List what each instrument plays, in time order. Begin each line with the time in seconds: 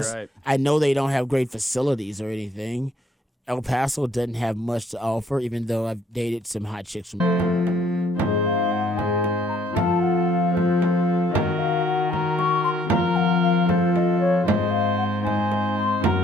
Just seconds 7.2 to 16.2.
Already playing: cello F3, harp F3 C4 C5, bassoon A3, flute A4, viola C5
7.38 harp C4 F4 A4, frame drum
7.67 frame drum
8.16 cello G#2, harp G#2 C4 D#4 G#4, viola C5, flute D#5, frame drum
8.21 bassoon D#4
8.46 flute F5
8.71 flute F#5
8.93 harp C4 D#4 G#4
8.98 bassoon D#4, viola C5, flute G#5, frame drum
9.24 frame drum
9.49 flute A#5
9.72 harp F3 C4 F4 A4, viola A4, flute A5
9.76 cello F3, bassoon F4, frame drum
10.01 flute F#5
10.29 flute F5
10.51 harp C4 F4 A4, flute C5
10.56 bassoon F4, viola A4, frame drum
10.82 frame drum
11.29 harp D#3 D#4 F#4 A#4, flute D#5
11.34 cello D#3, bassoon F#4, viola A#4, frame drum
11.59 flute F5
11.85 flute F#5
12.10 bassoon F#4, viola A#4, flute A#5, frame drum
12.38 flute C#6, frame drum
12.64 flute C6
12.85 harp F3 C4 F4 A#4, flute A#5
12.90 cello F3, bassoon F4, viola A#4, frame drum
13.16 flute F#5
13.42 flute F5
13.65 harp C4 F4 A4, bassoon F4, flute C5
13.69 viola A4, frame drum
13.96 flute D#5, frame drum
14.20 flute C#5
14.44 cello G#2, harp G#2 C4 D#4 C5, bassoon D#4, viola C5, flute D#5
14.48 frame drum
14.71 flute F5
14.98 flute F#5
15.22 harp C4 D#4 C5, viola C5, flute G#5
15.26 bassoon D#4, frame drum
15.52 frame drum
15.79 flute C6
16.00 harp C#4 F#4 A#4, frame drum
16.04 cello F#2, harp F#2, bassoon F#4, viola A#4, flute A#5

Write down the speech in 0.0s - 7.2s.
wins. Right. I know they don't have great facilities or anything. El Paso doesn't have much to offer, even though I've dated some hot chicks from